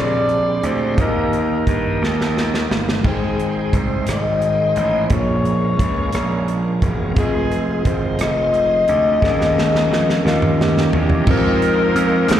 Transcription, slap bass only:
Already playing: A#1
0.63 D2
0.98 D#2
1.67 G2
2.02 D#2
2.71 G1
3.04 G#1
3.73 C2
4.08 G#1
4.76 A1
5.10 A#1
5.80 C#2
6.14 A#1
6.82 E1
7.17 F1
7.85 G#1
8.20 F1
8.89 D2
9.22 D#2
9.91 F2
10.25 D#2
10.93 E2
11.27 F2
11.95 F2
12.30 D#2

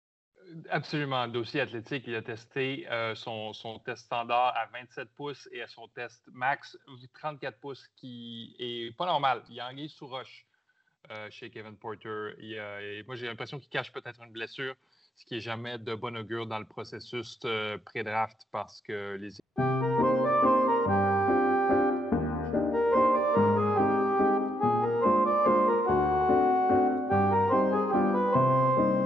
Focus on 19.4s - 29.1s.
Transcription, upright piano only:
19.58 C3
19.98 A#3 C4 D#4 G4
20.42 A#3 C4 D#4 G4
20.86 G2
21.28 C4 D4 F4 G4
21.69 C4 D4 F4 G4
22.12 D#2
22.53 A#3 D4 D#4 G4
22.95 A#3 D4 D#4 G4
23.36 G#2
23.78 G#3 C4 D#4 G4
24.19 G#3 C4 D#4 G4
24.63 A#2
25.04 G#3 A#3 D4 F4
25.46 G#3 A#3 D4 F4
25.89 D2
26.28 A3 C4 D4 F#4
26.69 A3 C4 D4 F#4
27.11 G2
27.51 G3 C4 D#4 G4
27.93 G3 B3 D4 F4
28.35 C3
28.77 G3 A#3 C4 D#4

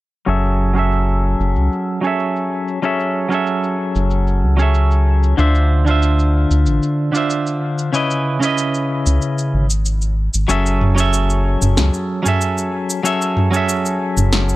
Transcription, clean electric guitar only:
0.26 F#3 C#4 G#4 A4 E5
0.73 F#3 C#4 G#4
0.78 A4 E5
2.01 F#3 C#4 G#4
2.05 A4 E5
2.82 F#3 C#4 G#4 A4 E5
3.29 F#3 C#4 G#4
3.33 A4 E5
4.57 F#3 C#4 G#4
4.61 A4 E5
5.37 D3 D4 F4 C5 E5
5.85 D3 D4 F4
5.89 C5 E5
7.12 D3 D4 F4
7.16 C5 E5
7.93 C#3 C#4 E4 B4 D#5
8.40 C#3 C#4 E4
8.44 B4 D#5
10.48 F#3 C#4 G#4 A4 E5
10.95 F#3 C#4 G#4
10.99 A4 E5
12.23 F#3 C#4 G#4
12.27 A4 E5
13.03 F#3 C#4 G#4 A4 E5
13.51 F#3 C#4 G#4
13.55 A4 E5

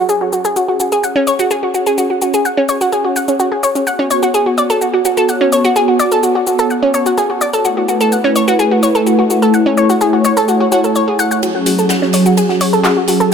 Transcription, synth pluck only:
0.09 G#4
0.21 F#4
0.33 F#4
0.45 G#4
0.56 F#4
0.68 F#4
0.80 F#4
0.92 G#4
1.04 F#5
1.16 C#4
1.27 C#5
1.39 F#4
1.51 G#4
1.63 F#4
1.74 F#4
1.87 G#4
1.98 F#4
2.10 F#4
2.22 F#4
2.34 G#4
2.45 F#5
2.57 C#4
2.69 C#5
2.81 F#4
2.92 G#4
3.05 F#4
3.16 F#5
3.28 C#4
3.40 F#4
3.52 G#4
3.63 C#5
3.75 C#4
3.87 F#5
3.99 C#4
4.11 C#5
4.23 F#4
4.34 G#4
4.46 F#4
4.58 D5
4.70 A4
4.81 F#4
4.94 F#4
5.05 F#4
5.17 A4
5.29 F#5
5.41 C#4
5.52 C#5
5.64 F#4
5.76 G#4
5.88 F#4
6.00 D5
6.12 A4
6.23 F#4
6.35 F#4
6.47 F#4
6.59 A4
6.70 F#5
6.83 C#4
6.94 C#5
7.06 F#4
7.18 G#4
7.30 F#4
7.41 D5
7.53 A4
7.65 F#4
7.77 F#4
7.88 F#4
8.01 A4
8.12 F#5
8.24 C#4
8.36 C#5
8.48 F#4
8.59 G#4
8.71 F#4
8.83 C#5
8.95 A4
9.07 F#4
9.19 F#4
9.30 F#4
9.42 A4
9.54 F#5
9.66 C#4
9.77 C#5
9.90 F#4
10.01 G#4
10.13 F#4
10.25 C#5
10.37 A4
10.48 F#4
10.60 F#4
10.72 F#4
10.84 A4
10.96 C#5
11.08 G#4
11.19 F#5
11.31 F#5
11.43 F#4
11.55 F#4
11.66 F#4
11.79 A4
11.90 F#5
12.02 C#4
12.14 C#5
12.26 F#4
12.37 G#4
12.49 F#4
12.61 C#5
12.73 A4
12.84 F#4
12.97 F#4
13.08 F#4
13.20 A4

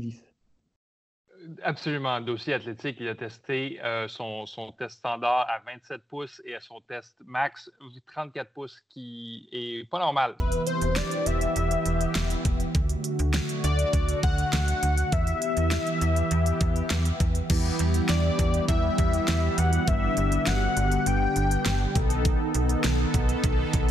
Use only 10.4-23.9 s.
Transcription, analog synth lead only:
Already playing: B4
10.67 C5
10.97 D5
11.26 E5
13.64 D5
14.24 F#5
14.53 F#5
15.13 E5
18.09 D5
18.69 E5
19.58 F#5
19.88 E5
20.47 F#5
21.07 G5

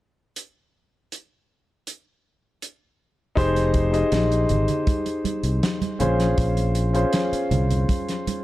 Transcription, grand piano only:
3.35 D#4 G4 G#4 C5
3.91 D#4 G4 G#4 D#5
5.99 C#4 F4 G#4 C5
6.93 C#4 F4 G#4 C5

